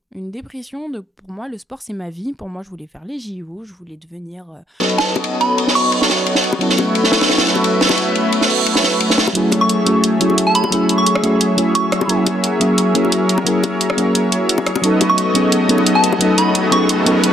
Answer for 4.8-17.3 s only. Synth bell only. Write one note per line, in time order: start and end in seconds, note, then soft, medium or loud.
4.98 5.05 A5 medium
5.41 5.61 B5 medium
5.75 6.01 C#6 medium
9.61 9.82 C#6 medium
10.47 10.53 A5 medium
10.55 10.61 B5 medium
10.64 10.69 B5 medium
10.98 11.19 C#6 medium
11.75 12.13 C#6 medium
15.09 15.30 C#6 medium
15.95 16.02 A5 medium
16.38 16.59 B5 medium
16.72 16.98 C#6 medium